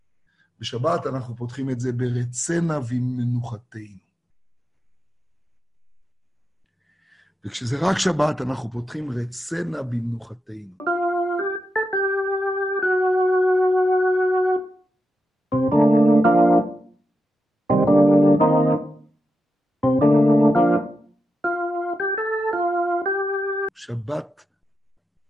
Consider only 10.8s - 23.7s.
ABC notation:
X:1
M:4/4
L:1/8
Q:"Swing" 1/4=112
K:Cdor
V:1 name="Tonewheel organ"
F2 G A G3 ^F- | ^F6 z2 | z [C,C] [D,A,B,D]2 [F,B,DF] z3 | z [C,E,G,C] [D,G,B,D]2 [E,B,CE] z3 |
z [C,C] [D,A,B,D]2 [F,B,DF] z2 F- | F G A F2 G3 |]